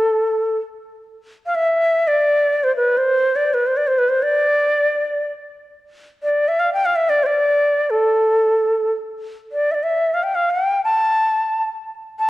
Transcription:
0.00 0.58 A4 medium
1.46 1.56 F5 medium
1.55 2.09 E5 medium
2.07 2.65 D5 medium
2.64 2.75 C5 medium
2.76 2.99 B4 medium
2.97 3.37 C5 medium
3.36 3.55 D5 medium
3.53 3.68 B4 medium
3.67 3.78 C5 medium
3.77 3.89 D5 medium
3.87 4.00 C5 medium
3.98 4.10 B4 medium
4.09 4.24 C5 medium
4.23 5.27 D5 medium
6.23 6.50 D5 medium
6.48 6.61 E5 medium
6.60 6.73 F5 medium
6.73 6.87 G5 medium
6.85 6.97 F5 medium
6.96 7.11 E5 medium
7.10 7.25 D5 medium
7.23 7.27 C5 medium
7.23 7.92 D5 medium
7.90 8.94 A4 medium
9.52 9.73 D5 medium
9.71 9.85 D5 medium
9.71 9.75 E5 medium
9.83 10.15 E5 medium
10.14 10.25 F5 medium
10.23 10.36 G5 medium
10.35 10.52 F5 medium
10.50 10.84 G5 medium
10.84 11.65 A5 medium
12.19 12.29 A5 medium

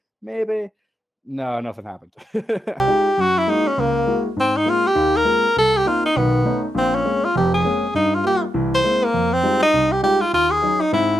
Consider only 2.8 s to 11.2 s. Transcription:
2.80 3.22 G4 medium
2.87 3.06 G#3 medium
2.87 3.06 D#4 medium
2.87 3.06 F4 soft
2.87 3.07 G4 medium
3.18 3.43 F#2 medium
3.18 3.39 F#4 loud
3.38 3.51 E4 medium
3.47 3.66 G#3 medium
3.47 3.66 A#3 soft
3.47 3.69 D#4 medium
3.47 3.66 E4 soft
3.47 3.66 F#4 medium
3.67 3.82 C#4 medium
3.77 4.02 C#2 medium
3.77 4.26 A#3 medium
4.07 4.25 G#3 medium
4.07 4.26 A#3 soft
4.07 4.26 E4 medium
4.07 4.26 F#4 medium
4.36 4.62 G#2 medium
4.36 4.59 C4 medium
4.57 4.71 D#4 medium
4.66 4.85 G#3 medium
4.66 4.85 A#3 soft
4.66 4.85 C4 medium
4.66 4.85 F4 medium
4.66 4.88 F4 medium
4.87 5.18 G4 loud
4.95 5.21 D#2 medium
4.95 5.21 D#3 medium
5.17 5.57 A#4 medium
5.25 5.44 G#3 medium
5.25 5.44 A#3 soft
5.25 5.44 C4 soft
5.25 5.44 F4 medium
5.56 5.81 C2 medium
5.56 5.79 A4 loud
5.78 5.89 G4 loud
5.86 6.04 A#3 medium
5.86 6.04 C4 soft
5.86 6.05 D#4 medium
5.86 6.04 F4 medium
6.06 6.19 D#4 medium
6.16 6.41 B1 medium
6.16 6.41 D#3 medium
6.16 6.64 B3 medium
6.45 6.64 A3 medium
6.45 6.64 B3 soft
6.45 6.64 C#4 soft
6.45 6.64 D#4 medium
6.75 7.00 A#1 medium
6.75 7.00 A#2 medium
6.75 6.96 C4 medium
6.95 7.26 C#4 medium
7.05 7.24 G#3 medium
7.05 7.24 A#3 soft
7.05 7.24 C4 soft
7.05 7.24 C#4 medium
7.25 7.35 F4 medium
7.36 7.60 F1 medium
7.36 7.60 F2 medium
7.36 7.52 G4 medium
7.54 7.92 G#4 medium
7.65 7.83 G#3 medium
7.65 7.83 A#3 soft
7.65 7.84 C4 soft
7.65 7.84 C#4 medium
7.94 8.19 G2 medium
7.94 8.16 D#4 medium
8.15 8.25 F4 medium
8.24 8.43 G3 medium
8.24 8.43 A#3 soft
8.24 8.43 F4 medium
8.24 8.42 G4 medium
8.54 8.79 C2 medium
8.54 8.79 E3 medium
8.75 9.06 C5 medium
8.84 9.03 G#3 medium
8.84 9.03 A#3 soft
8.84 9.03 C4 medium
8.84 9.03 E4 medium
9.04 9.34 A#3 medium
9.14 9.39 F2 medium
9.33 9.62 C4 medium
9.43 9.62 G3 medium
9.43 9.62 G#3 soft
9.43 9.62 D#4 soft
9.43 9.62 F4 medium
9.63 9.93 D#4 loud
9.73 9.98 C2 medium
9.92 10.03 G4 medium
10.03 10.22 G3 medium
10.03 10.22 G#3 medium
10.03 10.22 D#4 soft
10.03 10.22 F4 medium
10.03 10.22 G4 loud
10.21 10.32 F4 medium
10.33 10.58 D#2 medium
10.33 10.53 F4 loud
10.51 10.82 G#4 medium
10.62 10.81 F#3 medium
10.62 10.82 C#4 soft
10.62 10.82 D#4 medium
10.81 10.92 D#4 medium
10.92 11.18 G#2 medium
10.92 11.18 C4 medium
10.92 11.19 E4 medium

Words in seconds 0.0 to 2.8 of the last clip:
maybe. No nothing happened.